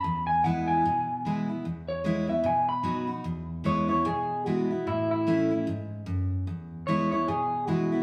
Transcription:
0.00 0.26 B5 loud
0.04 0.81 E2 medium
0.27 0.43 G#5 loud
0.44 0.83 E3 medium
0.44 0.83 G#3 medium
0.44 0.84 B3 loud
0.44 0.84 E4 loud
0.44 0.67 F#5 loud
0.68 1.46 G#5 medium
0.85 1.62 B2 medium
1.25 1.48 E3 medium
1.25 1.49 G#3 medium
1.25 1.49 B3 medium
1.25 1.48 E4 medium
1.49 1.65 B3 soft
1.49 1.65 E4 medium
1.65 2.42 E2 medium
1.88 2.28 C#5 medium
2.04 2.28 E3 medium
2.04 2.28 G#3 loud
2.04 2.28 B3 medium
2.04 2.26 E4 loud
2.27 2.45 B3 soft
2.27 2.44 E4 medium
2.27 2.45 E5 medium
2.44 3.22 B2 loud
2.44 2.68 G#5 medium
2.69 3.24 B5 loud
2.83 3.08 F#3 medium
2.83 3.08 B3 medium
2.83 3.08 D#4 medium
2.83 3.06 F#4 medium
3.07 3.25 D#4 soft
3.07 3.24 F#4 medium
3.24 4.02 E2 medium
3.64 3.88 E3 medium
3.64 3.89 G#3 loud
3.64 3.88 B3 loud
3.64 3.87 E4 loud
3.64 3.88 C#5 medium
3.88 4.06 B3 medium
3.88 4.05 E4 medium
3.88 4.05 C#5 medium
4.05 4.83 B2 loud
4.05 4.47 G#4 medium
4.46 4.69 E3 medium
4.46 4.70 G#3 medium
4.46 4.70 B3 medium
4.46 4.69 E4 medium
4.46 4.86 F#4 loud
4.71 4.87 B3 soft
4.71 4.86 E4 medium
4.87 5.64 A2 medium
4.87 5.10 E4 loud
5.11 5.50 E4 loud
5.27 5.50 E3 medium
5.27 5.50 A3 loud
5.27 5.51 C#4 loud
5.27 5.50 E4 loud
5.51 5.67 C#4 medium
5.51 5.67 E4 medium
5.67 6.06 G#2 medium
6.06 6.46 F#2 medium
6.47 7.25 E2 medium
6.87 7.11 E3 medium
6.87 7.11 G#3 medium
6.87 7.11 B3 loud
6.87 7.11 E4 medium
6.87 7.10 C#5 loud
7.12 7.29 B3 medium
7.12 7.28 E4 medium
7.12 7.28 C#5 medium
7.28 8.02 B2 medium
7.28 7.68 G#4 medium
7.67 7.91 E3 medium
7.67 7.91 G#3 medium
7.67 7.92 B3 medium
7.67 7.91 E4 loud
7.67 8.02 F#4 medium
7.92 8.02 B3 medium
7.92 8.02 E4 medium

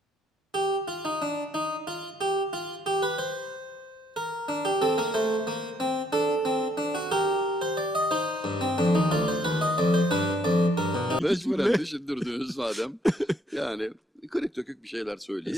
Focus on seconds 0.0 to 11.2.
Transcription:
0.54 0.75 G4 medium
0.88 1.04 F4 medium
1.05 1.21 D#4 medium
1.22 1.42 D4 medium
1.54 1.74 D#4 medium
1.87 2.08 F4 medium
2.21 2.41 G4 medium
2.53 2.73 F4 medium
2.86 3.02 G4 medium
3.03 3.18 B4 medium
3.18 4.13 C5 medium
4.16 4.64 A#4 medium
4.48 4.69 D4 medium
4.65 4.81 G4 medium
4.82 4.97 C4 medium
4.82 4.97 A4 medium
4.98 5.14 A#3 medium
4.98 5.14 A#4 medium
5.14 5.34 A3 medium
5.14 6.10 C5 medium
5.47 5.67 A#3 medium
5.80 6.00 C4 medium
6.12 6.33 D4 medium
6.12 7.08 A4 medium
6.45 6.66 C4 medium
6.77 6.94 D4 medium
6.95 7.11 F#4 medium
7.11 8.08 G4 medium
7.11 7.60 A#4 medium
7.62 7.77 C5 medium
7.77 7.94 D5 medium
7.95 8.11 D#5 medium
8.11 8.59 D#4 medium
8.11 9.08 C5 medium
8.44 8.65 G2 medium
8.61 8.77 C4 medium
8.78 8.94 F2 medium
8.78 8.94 D4 medium
8.95 9.11 D#2 medium
8.95 9.10 D#4 medium
9.11 9.32 D2 medium
9.11 10.08 F4 medium
9.11 9.27 D5 medium
9.28 9.44 C5 medium
9.44 9.65 D#2 medium
9.44 9.60 B4 medium
9.61 9.77 D#5 medium
9.78 9.99 F2 medium
9.78 9.94 D5 medium
9.94 10.10 C5 medium
10.11 10.31 G2 medium
10.11 11.08 D4 medium
10.11 10.31 B4 medium
10.44 10.65 F2 medium
10.44 10.65 D5 medium
10.77 10.93 G2 medium
10.77 11.19 A#4 medium
10.95 11.10 B2 medium
11.10 11.19 C3 medium
11.10 11.19 D#4 medium

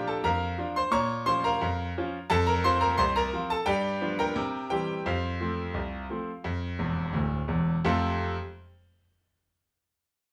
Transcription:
0.00 0.27 A#2 medium
0.00 0.26 F3 medium
0.00 0.27 D4 medium
0.00 0.27 F4 medium
0.00 0.27 G4 medium
0.00 0.25 A#4 medium
0.00 0.26 G5 loud
0.00 0.24 A#5 loud
0.08 0.24 A4 medium
0.08 0.24 A5 medium
0.24 0.53 F2 medium
0.24 0.72 A#4 medium
0.24 0.73 F5 medium
0.24 0.76 A#5 loud
0.58 0.77 F3 medium
0.58 0.78 D4 medium
0.58 0.78 F4 medium
0.76 0.93 C5 medium
0.76 0.93 C6 loud
0.91 1.21 A#2 medium
0.91 1.25 C#5 medium
0.91 1.25 A#5 medium
0.91 1.27 C#6 loud
1.26 1.45 F3 medium
1.26 1.46 C#4 medium
1.26 1.46 F4 medium
1.26 1.43 C5 medium
1.26 1.44 C6 loud
1.44 2.27 A#4 medium
1.44 2.27 F5 medium
1.44 2.30 A#5 loud
1.61 1.91 F2 medium
1.98 2.16 F3 medium
1.98 2.16 C#4 medium
1.98 2.17 F4 medium
2.30 2.59 F2 loud
2.30 2.47 A4 loud
2.30 2.47 A5 loud
2.47 2.64 A#4 medium
2.47 2.64 A#5 loud
2.64 2.83 F3 medium
2.64 2.84 C4 medium
2.64 2.84 F4 medium
2.64 2.81 C5 medium
2.64 2.82 C6 loud
2.81 2.98 A#4 medium
2.81 2.98 A#5 loud
2.98 3.28 C2 medium
2.98 3.15 C5 loud
2.98 3.15 C6 loud
3.16 3.49 A#4 loud
3.16 3.50 A#5 loud
3.33 3.52 F3 medium
3.33 3.52 C4 medium
3.33 3.53 F4 medium
3.50 3.67 A4 medium
3.50 3.68 A5 loud
3.66 3.96 G2 loud
3.66 4.15 G4 medium
3.66 4.15 D5 medium
3.66 4.18 G5 loud
4.01 4.20 F3 medium
4.01 4.21 B3 medium
4.01 4.21 D4 medium
4.19 4.68 A#4 medium
4.19 4.68 G5 medium
4.19 4.71 A#5 loud
4.36 4.66 C3 loud
4.70 4.90 E3 medium
4.70 4.90 G3 medium
4.70 4.90 C4 medium
4.70 5.04 G4 medium
4.70 5.06 G5 loud
5.06 5.36 F2 medium
5.06 7.12 F4 medium
5.06 7.11 C5 medium
5.06 7.15 F5 medium
5.41 5.60 F3 medium
5.41 5.60 A3 soft
5.41 5.61 C4 medium
5.74 6.05 C2 medium
6.10 6.29 F3 soft
6.10 6.30 A3 soft
6.10 6.30 C4 soft
6.44 6.75 F2 medium
6.79 7.06 E1 medium
6.79 7.06 E2 medium
7.13 7.40 D1 medium
7.13 7.40 D2 medium
7.48 7.75 E1 medium
7.48 7.75 E2 medium
7.85 8.23 F2 loud
7.85 8.23 C3 medium
7.85 8.23 A3 medium
7.85 8.24 C4 medium
7.85 8.24 F4 medium
7.85 8.24 A4 medium

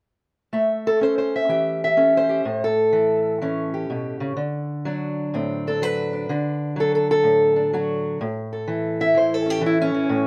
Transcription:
0.53 3.41 A3 medium
0.53 1.35 E5 soft
0.87 1.02 A4 medium
1.01 1.96 C#4 medium
1.01 1.17 C5 medium
1.18 1.34 C5 medium
1.36 1.83 E5 medium
1.49 2.43 E3 medium
1.49 2.28 G4 soft
1.84 2.63 E5 medium
1.97 2.43 C#4 medium
1.97 2.17 A4 soft
2.17 2.63 C5 medium
2.29 2.44 G4 soft
2.45 4.35 A2 medium
2.64 4.39 A4 medium
2.93 3.40 E3 medium
3.42 3.89 E3 medium
3.42 4.36 C#4 soft
3.74 4.36 G4 soft
3.90 4.20 B2 medium
4.20 4.36 C#3 medium
4.37 6.27 D3 medium
4.85 5.81 F#3 medium
4.85 5.65 D4 soft
5.34 6.27 A2 medium
5.34 6.27 C4 soft
5.67 6.12 D4 soft
5.67 5.83 A4 medium
5.82 6.28 F#3 medium
5.82 6.78 B4 medium
6.13 6.27 D4 soft
6.29 8.18 D3 medium
6.29 7.55 D4 soft
6.76 7.72 F#3 medium
6.80 6.94 A4 medium
6.95 7.10 A4 medium
7.11 7.74 A4 medium
7.23 8.18 A2 medium
7.56 8.18 D4 soft
7.73 8.19 F#3 medium
7.73 8.21 F#4 medium
8.21 10.09 A2 medium
8.53 9.17 A4 soft
8.68 9.15 E3 medium
9.00 9.50 E4 soft
9.00 9.16 E5 medium
9.15 9.61 E3 medium
9.15 9.34 C5 medium
9.34 9.96 A4 medium
9.46 9.81 C#4 soft
9.50 9.65 G4 medium
9.61 9.94 E3 medium
9.66 9.81 E4 medium
9.81 10.26 C#4 loud
9.94 10.26 E3 soft
10.09 10.26 A2 medium

